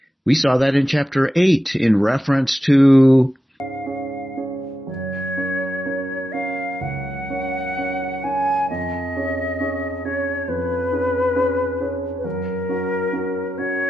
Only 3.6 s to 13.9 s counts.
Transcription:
3.60 4.91 G#2 soft
3.60 3.86 C#4 soft
3.60 3.86 G#4 soft
3.60 3.86 C#5 soft
3.60 4.37 F5 medium
3.86 4.33 C#4 soft
3.86 4.33 G#4 soft
3.86 4.33 C#5 soft
4.37 4.84 C#4 soft
4.37 4.84 G#4 soft
4.37 4.84 C#5 soft
4.86 5.35 F#2 soft
4.86 6.33 C#5 medium
5.37 5.82 C#4 soft
5.37 5.82 A#4 soft
5.37 5.82 C#5 soft
5.85 6.29 C#4 soft
5.85 6.29 A#4 soft
5.85 6.30 C#5 soft
6.32 6.77 C#4 soft
6.32 6.77 A#4 soft
6.32 6.77 C#5 soft
6.32 6.82 F5 medium
6.80 7.28 C#2 soft
6.80 8.25 F#5 medium
7.30 7.73 C#4 soft
7.30 7.73 A#4 soft
7.30 7.74 C#5 soft
7.78 8.20 C#4 soft
7.78 8.20 A#4 soft
7.78 8.21 C#5 soft
8.23 8.66 C#4 soft
8.23 8.66 A#4 soft
8.23 8.66 C#5 soft
8.23 8.69 G#5 medium
8.69 9.14 F2 soft
8.69 10.06 D#5 medium
9.16 9.56 C#4 soft
9.16 9.57 G#4 soft
9.16 9.57 C#5 soft
9.60 10.01 C#4 soft
9.60 10.01 G#4 soft
9.60 10.01 C#5 soft
10.05 10.44 C#4 soft
10.05 10.44 G#4 soft
10.05 10.50 C#5 medium
10.05 10.45 C#5 soft
10.48 10.90 F2 soft
10.48 11.94 B4 medium
10.92 11.32 C#4 soft
10.92 11.32 G#4 soft
10.92 11.32 C#5 soft
11.35 11.76 C#4 soft
11.35 11.76 G#4 soft
11.35 11.76 C#5 soft
11.80 12.21 C#4 soft
11.80 12.21 G#4 soft
11.80 12.21 C#5 soft
12.17 12.26 B4 soft
12.24 12.68 F#2 soft
12.24 13.59 A#4 medium
12.69 13.09 C#4 soft
12.69 13.10 F#4 soft
12.69 13.10 A#4 soft
13.12 13.54 C#4 soft
13.12 13.54 F#4 soft
13.12 13.54 A#4 soft
13.57 13.90 C#4 soft
13.57 13.90 F#4 soft
13.57 13.90 A#4 soft
13.57 13.90 C#5 medium

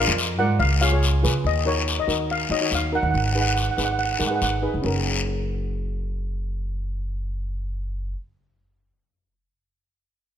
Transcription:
0.00 0.23 F4 medium
0.00 0.24 A#4 medium
0.00 0.23 F5 medium
0.00 0.37 F5 medium
0.08 0.39 F2 medium
0.18 short guiro medium
0.39 0.58 G#2 medium
0.39 0.61 F4 medium
0.39 0.61 A#4 medium
0.39 0.61 D5 medium
0.39 0.48 F#5 medium
0.59 1.26 C#2 loud
0.59 0.69 F5 medium
0.59 long guiro medium
0.81 0.89 F4 medium
0.81 0.89 G#4 medium
0.81 0.89 C#5 medium
0.81 1.21 F5 medium
0.81 short guiro medium
0.92 1.12 F4 medium
0.92 1.12 G#4 medium
0.92 1.12 C#5 medium
1.03 short guiro medium
1.23 1.42 C#3 medium
1.23 1.43 F4 medium
1.23 1.43 G#4 medium
1.23 1.43 B4 medium
1.23 short guiro medium
1.44 1.98 D#2 medium
1.44 1.66 D#5 medium
1.44 long guiro medium
1.65 1.91 D#4 medium
1.65 1.91 F#4 medium
1.65 1.92 A#4 medium
1.65 2.00 C#5 medium
1.88 short guiro medium
2.00 2.31 D#5 medium
2.07 2.44 D#2 medium
2.07 2.34 D#4 medium
2.07 2.33 F#4 medium
2.07 2.34 A#4 medium
2.07 short guiro medium
2.30 2.50 F5 medium
2.30 long guiro medium
2.50 2.68 D#3 medium
2.50 2.57 D#4 medium
2.50 2.57 F#4 medium
2.50 2.58 C#5 medium
2.50 2.73 D#5 medium
2.61 2.80 D#4 medium
2.61 2.80 F#4 medium
2.61 2.81 C#5 medium
2.71 2.99 D#2 medium
2.71 2.95 F5 medium
2.71 short guiro medium
2.92 3.14 D#4 medium
2.92 3.14 F#4 medium
2.92 3.14 A#4 medium
2.92 3.02 F#5 medium
3.03 3.12 D#2 medium
3.03 3.09 F#5 medium
3.11 3.68 G#1 medium
3.11 3.17 F#5 medium
3.15 3.24 F#5 medium
3.15 long guiro medium
3.27 3.32 F#5 medium
3.33 3.61 D#4 medium
3.33 3.61 G#4 medium
3.33 3.61 B4 medium
3.33 3.39 F#5 medium
3.41 3.47 F#5 medium
3.48 3.54 F#5 medium
3.55 3.61 F#5 medium
3.55 short guiro medium
3.63 3.69 F#5 soft
3.71 3.76 F#5 medium
3.77 4.14 G#1 medium
3.77 4.03 D#4 medium
3.77 4.03 G#4 medium
3.77 4.03 B4 medium
3.77 3.84 F#5 soft
3.77 short guiro medium
3.85 3.91 F#5 medium
3.93 3.98 F#5 medium
3.99 4.04 F#5 medium
3.99 long guiro medium
4.05 4.11 F#5 medium
4.12 4.19 F#5 medium
4.19 4.38 G#2 medium
4.19 4.26 D#4 medium
4.19 4.26 G#4 soft
4.19 4.27 A#4 medium
4.19 4.26 F#5 medium
4.19 short guiro medium
4.27 4.50 D#4 medium
4.27 4.50 G#4 medium
4.27 4.50 B4 medium
4.27 4.35 F#5 medium
4.36 4.42 F#5 medium
4.42 4.69 G#1 medium
4.42 4.51 F#5 medium
4.42 short guiro medium
4.62 4.84 D#4 medium
4.62 4.84 G#4 medium
4.62 4.84 B4 medium
4.74 4.83 F1 medium
4.82 8.13 F#1 medium
4.82 8.10 C#4 medium
4.82 8.12 F#4 medium
4.82 long guiro medium
4.86 8.14 A#4 medium

